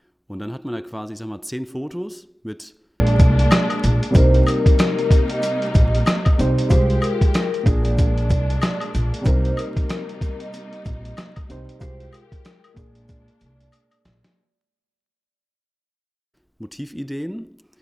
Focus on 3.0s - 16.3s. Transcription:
Already playing: A#1 A#2 G#3 A#3 D4 G#4 D5
3.07 closed hi-hat
3.19 C2, kick, closed hi-hat, shaker
3.39 closed hi-hat
3.51 cross-stick, snare, closed hi-hat, high woodblock, shaker
3.70 closed hi-hat, high woodblock
3.84 A#1, closed hi-hat, shaker
4.03 closed hi-hat
4.10 C3 G3 D#4, shaker
4.15 C2 C3 G3 A#3 D#4 A#4 C5, kick, closed hi-hat
4.34 closed hi-hat
4.47 A#4, closed hi-hat, high woodblock, shaker
4.66 kick, closed hi-hat
4.79 A#4, cross-stick, snare, closed hi-hat, shaker
4.99 closed hi-hat
5.11 kick, closed hi-hat, shaker
5.29 D#5, closed hi-hat
5.43 closed hi-hat, shaker
5.62 closed hi-hat
5.74 A#1, kick, closed hi-hat, shaker
5.95 closed hi-hat
6.06 cross-stick, snare, closed hi-hat, high woodblock, shaker
6.25 kick, closed hi-hat, high woodblock
6.38 C2 C3 G3 D#4 C5, closed hi-hat, shaker
6.58 closed hi-hat
6.69 C2 G#3 F4 G4 C5, kick, closed hi-hat, shaker
6.90 closed hi-hat
7.02 A#4, closed hi-hat, high woodblock, shaker
7.21 kick, closed hi-hat
7.34 A#4, cross-stick, snare, closed hi-hat, shaker
7.54 closed hi-hat
7.63 A#1 A#2 G#3 A#3 D4, kick, closed hi-hat, shaker
7.68 G#4
7.84 D5, closed hi-hat
7.98 kick, closed hi-hat, shaker
8.18 closed hi-hat
8.30 C2, kick, closed hi-hat, shaker
8.50 closed hi-hat
8.62 cross-stick, snare, closed hi-hat, high woodblock, shaker
8.80 closed hi-hat, high woodblock
8.94 A#1, closed hi-hat, shaker
9.14 closed hi-hat
9.21 C3 G3 D#4, shaker
9.26 C2 C3 G3 D#4 A#4 C5, kick, closed hi-hat
9.45 closed hi-hat
9.57 A#4, closed hi-hat, high woodblock, shaker
9.77 kick, closed hi-hat
9.89 A#4, cross-stick, snare, closed hi-hat, shaker
10.09 closed hi-hat
10.21 kick, closed hi-hat, shaker
10.40 D#5, closed hi-hat
10.53 closed hi-hat, shaker
10.73 closed hi-hat
10.85 A#1, kick, closed hi-hat, shaker
11.05 closed hi-hat
11.17 cross-stick, snare, closed hi-hat, high woodblock, shaker
11.36 kick, closed hi-hat, high woodblock
11.49 C2 C3 G3 D#4 C5, closed hi-hat, shaker
11.69 closed hi-hat
11.79 C2 G#3 F4 G4 C5, kick, closed hi-hat, shaker
12.00 closed hi-hat
12.13 A#4, closed hi-hat, high woodblock, shaker
12.32 kick, closed hi-hat
12.45 A#4, cross-stick, snare, closed hi-hat, shaker
12.64 closed hi-hat, high woodblock
12.74 A#1 A#2 A#3 D4, kick, closed hi-hat, shaker
12.79 G#4
12.95 D5, closed hi-hat
13.09 kick, closed hi-hat, shaker
13.28 closed hi-hat
13.40 C2, closed hi-hat, shaker
13.60 closed hi-hat
13.72 closed hi-hat, high woodblock, shaker
13.91 closed hi-hat, high woodblock
14.05 A#1, snare, closed hi-hat, shaker
14.24 snare, closed hi-hat

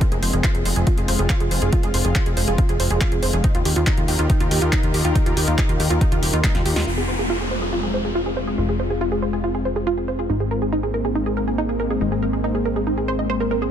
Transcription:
Already playing: G#3 C4
0.01 F4, kick, closed hi-hat
0.12 F1 G#4, closed hi-hat
0.23 F1 C5, open hi-hat
0.33 F1 G#4, closed hi-hat
0.44 F4, kick, clap, closed hi-hat
0.55 F1 G#4, closed hi-hat
0.65 F1 C5, open hi-hat
0.76 F1 G#4, closed hi-hat
0.87 F4, kick, closed hi-hat
0.98 F1 G#4, closed hi-hat
1.08 F1 C5, open hi-hat
1.19 F1 G#4, closed hi-hat
1.30 F4, kick, clap, closed hi-hat
1.40 F1 G#4, closed hi-hat
1.51 F1 C5, open hi-hat
1.62 F1 G#4, closed hi-hat
1.73 F4, kick, closed hi-hat
1.83 F1 G#4, closed hi-hat
1.94 F1 C5, open hi-hat
2.05 F1 G#4, closed hi-hat
2.15 F4, kick, clap, closed hi-hat
2.26 F1 G#4, closed hi-hat
2.37 F1 C5, open hi-hat
2.48 F1 G#4, closed hi-hat
2.58 F4, kick, closed hi-hat
2.69 F1 G#4, closed hi-hat
2.80 F1 C5, open hi-hat
2.90 F1 G#4, closed hi-hat
3.01 F4, kick, clap, closed hi-hat
3.12 F1 G#4, closed hi-hat
3.23 F1 C5, open hi-hat
3.33 F1 G#4, closed hi-hat
3.44 D#3 D#4 F4 G4 A#4, kick, closed hi-hat
3.55 D#2 F4, closed hi-hat
3.65 D#2 G4, open hi-hat
3.76 D#2 F4, closed hi-hat
3.87 D#4, kick, clap, closed hi-hat
3.97 D#2 F4, closed hi-hat
4.08 D#2 G4, open hi-hat
4.19 D#2 F4, closed hi-hat
4.30 D#4, kick, closed hi-hat
4.40 D#2 F4, closed hi-hat
4.51 D#2 G4, open hi-hat
4.62 D#2 F4, closed hi-hat
4.73 D#4, kick, clap, closed hi-hat
4.83 D#2 F4, closed hi-hat
4.94 D#2 G4, open hi-hat
5.05 D#2 F4, closed hi-hat
5.15 D#4, kick, closed hi-hat
5.26 D#2 F4, closed hi-hat
5.37 D#2 G4, open hi-hat
5.48 D#2 F4, closed hi-hat
5.58 D#4, kick, clap, closed hi-hat
5.69 D#2 F4, closed hi-hat
5.80 D#2 G4, open hi-hat
5.90 D#2 F4, closed hi-hat
6.01 D#4, kick, closed hi-hat
6.12 D#2 F4, closed hi-hat
6.23 D#1 G4, open hi-hat
6.33 D#2 F4, closed hi-hat
6.44 D#4, kick, snare, clap, closed hi-hat
6.55 D#2 F4, snare, closed hi-hat
6.65 D#2 G4, open hi-hat
6.76 D#2 F4, snare, open hi-hat
6.87 F1 G#3 C4 F4, downlifter
6.98 G#4
7.08 C5
7.19 G#4
7.30 F4
7.41 G#4
7.51 C5
7.62 G#4
7.73 F4
7.83 G#4
7.94 C5
8.05 G#4
8.15 F4
8.26 G#4
8.37 C5
8.47 G#4
8.58 F1 F4
8.69 G#4
8.80 C5
8.90 G#4
9.01 F4
9.12 G#4
9.22 C5
9.33 G#4
9.44 F4
9.55 G#4
9.65 C5
9.76 G#4
9.87 F4
9.98 G#4
10.08 C5
10.19 G#4
10.30 G#1 G#3 A#3 D#4
10.40 G#4
10.51 A#4
10.62 G#4
10.72 D#4
10.83 G#4
10.94 A#4
11.05 G#4
11.15 D#4
11.26 G#4
11.37 A#4
11.48 G#4
11.58 D#4
11.69 G#4
11.80 A#4
11.90 G#4
12.01 G#1 D#4
12.12 G#4
12.23 A#4
12.33 G#4
12.44 D#4
12.55 G#4
12.65 A#4
12.76 G#4
12.87 D#4
12.98 G#4
13.08 C5
13.19 D#5
13.30 C5
13.40 A#4
13.51 A#4
13.62 G#4

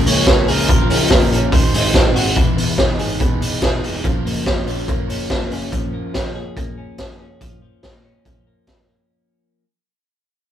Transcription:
Already playing: F3 C#4 G#4
0.06 C#2 G#3 A#3 C#4 F4 A#4 C#5, hi-hat pedal, open hi-hat
0.26 C#2 C#3 F3 G#3 C#4 F4 A#4, kick, snare, hi-hat pedal, open hi-hat
0.48 C#2 G#3 C#4 F4 G#4 A#4, hi-hat pedal, open hi-hat
0.68 F#1 F3 F#3 A#3 C#4 F4 A#4, kick, hi-hat pedal, open hi-hat
0.89 F#1 C#4 F4 A#4, hi-hat pedal, open hi-hat
1.10 F#1 F#3 A#3 C#4 F4 A#4, kick, snare, hi-hat pedal, open hi-hat
1.31 A#1 C#4 A#4, hi-hat pedal, open hi-hat
1.52 G#1 D#3 F#3 C4 F#4 C5, kick, hi-hat pedal, open hi-hat
1.73 G#1 F#3 G#3 C4 F#4, hi-hat pedal, open hi-hat
1.94 G#1 G#2 D#3 F#3 C4 F#4, kick, snare, hi-hat pedal, open hi-hat
2.15 G#1 F#3 C4 F#4, hi-hat pedal, open hi-hat
2.36 E1 E3 G#3 B3 D#4, kick, closed hi-hat
2.57 E1 B3, open hi-hat
2.78 E1 E3 G#3 B3 D#4, kick, snare, closed hi-hat
2.99 G#1 G#3 B3 D#4 G#4, open hi-hat
3.20 E1 E3 G#3 B3 D#4, kick, closed hi-hat
3.40 E1 G#3 B3 D#4, open hi-hat
3.61 E1 E3 G#3 B3 D#4 G#4, kick, snare, closed hi-hat
3.84 E1 D#4, open hi-hat
4.03 F#1 F3 F#3 A#3 C#4 F4, kick, closed hi-hat
4.25 F#1 A#3, open hi-hat
4.46 F#1 F#3 A#3 C#4 F4, kick, snare, closed hi-hat
4.67 A#1 A#3 C#4 F4, open hi-hat
4.88 F#1 F#3 A#3 C#4 F4, kick, closed hi-hat
5.09 F#1 A#3 C#4 F4, open hi-hat
5.30 F#1 F#3 A#3 C#4 F4, kick, snare, closed hi-hat
5.51 F#1 C#4, open hi-hat
5.72 F3, kick, closed hi-hat
5.94 A#3
6.14 C#4, kick, snare, closed hi-hat
6.35 G#4
6.57 A#3, kick, closed hi-hat
6.78 C#4
6.98 G#4, kick, snare, closed hi-hat
7.20 C#4
7.41 F3, kick, closed hi-hat
7.62 F3
7.83 G#3, kick, snare, closed hi-hat
7.94 A#3
8.05 C#4
8.25 F3, kick, closed hi-hat
8.47 A#3
8.67 C#4, kick, snare, closed hi-hat
8.89 A#3

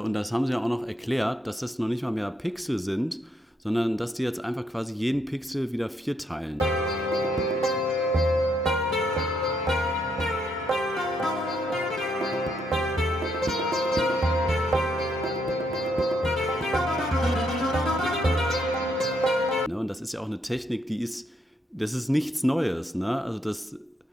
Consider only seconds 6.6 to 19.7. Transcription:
Already playing: C2 G2 C3
6.61 G2 G4, tabla na, tabla ge
6.86 C5
7.12 C5, tabla te
7.18 C3
7.24 tabla te
7.38 C5, tabla ke
7.51 tabla te
7.63 C5, tabla na
7.76 C3
8.14 C5, tabla tin, tabla ge
8.32 C2
8.66 A#4, tabla na, tabla ge
8.89 G2 A4
9.16 C5, tabla tin, tabla ge
9.42 C3 C5
9.67 A#4, tabla na, tabla ge
10.04 C3
10.18 A#4, tabla tin, tabla ge
10.32 A4
10.60 C2
10.69 G4, tabla na
10.97 F4
11.18 G2, tabla na
11.22 D#4
11.47 C5
11.70 C3 F4, tabla tin
11.90 A4
11.97 G4
12.21 C5, tabla te
12.31 C3, tabla te
12.46 tabla ke
12.59 tabla te
12.72 G4, tabla na, tabla ge
12.86 C2
12.97 A4, tabla ge
13.22 C5, tabla te
13.35 tabla te
13.42 G2 C5
13.47 A#4, tabla ke
13.59 tabla te
13.72 C5, tabla te
13.85 tabla te
13.91 C5
13.97 C3 A#4, tabla ke
14.10 tabla te
14.22 C5, tabla na, tabla ge
14.48 A4, tabla ge
14.55 C3
14.73 G4, tabla na, tabla ge
14.98 C5
15.11 C2
15.24 C5, tabla te
15.36 tabla te
15.48 C5, tabla ke
15.60 tabla te
15.67 G2
15.73 C5, tabla te
15.86 tabla te
15.98 C5, tabla ke
16.11 tabla te
16.23 C3 A#4, tabla tin, tabla ge
16.36 A4
16.49 tabla na
16.61 G4, tabla ke
16.73 F4, tabla na, tabla ge
16.78 C3
16.87 D#4
16.98 D4, tabla te
17.11 C4, tabla ge
17.22 A#3, tabla tin, tabla ge
17.34 C2 A3
17.48 A#3
17.61 C4
17.73 D4, tabla na, tabla ge
17.86 G2 D#4
17.99 F4
18.03 F4 G4
18.13 G4
18.24 A4, tabla tin, tabla ge
18.37 A#4
18.46 C3
18.50 C5
18.74 tabla na
19.00 C3 C5
19.24 A#4, tabla na
19.49 A4, tabla na
19.59 C2

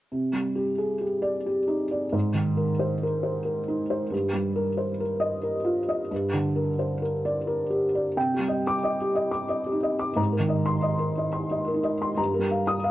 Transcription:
0.12 C3
0.33 G3
0.55 G4
0.78 G#4
1.01 G4
1.22 D5
1.47 G4
1.68 D#4
1.91 D5
2.13 G#2
2.34 D#3
2.57 A#4
2.79 C5
3.03 A#4
3.23 C5
3.45 A#4
3.68 D#4
3.90 C5
4.11 G2
4.33 G3
4.56 A#4
4.77 C5
5.00 A#4
5.20 D#5
5.43 A#4
5.64 F4
5.88 D#5
6.11 G2
6.33 D3
6.56 A#4
6.79 C5
7.02 A#4
7.25 D5
7.47 A#4
7.70 G4
7.95 D5
8.17 C3 G5
8.34 G4
8.39 G3
8.48 D#5
8.67 D6
8.83 D#5
9.01 G4
9.15 D#5
9.31 D6
9.49 D#5
9.66 G4
9.72 D#4
9.83 D#5
9.99 D6
10.16 G#2 A#5
10.32 A#4
10.39 D#3
10.49 D#5
10.66 C6
10.82 D#5
10.99 A#4
11.18 D#5
11.33 C6
11.51 D#5
11.68 A#4
11.74 D#4
11.84 D#5
12.02 C6
12.18 G2 A#5
12.34 A#4
12.39 G3
12.51 F5
12.67 D#6
12.84 F5

